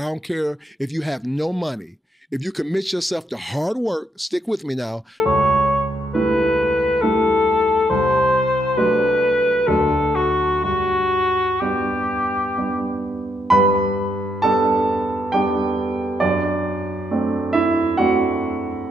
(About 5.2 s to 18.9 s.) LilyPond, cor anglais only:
\new Staff \with { instrumentName = "Cor anglais" } { \time 3/4 \key g \major \tempo 4 = 67 cis''8 r8 b'4 a'4 | c''4 b'4 a'8 fis'8 | fis'4 g'4. r8 | r2. |
r2. | }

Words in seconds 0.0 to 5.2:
I don't care if you have no money. If you commit yourself to hard work, stick with me now,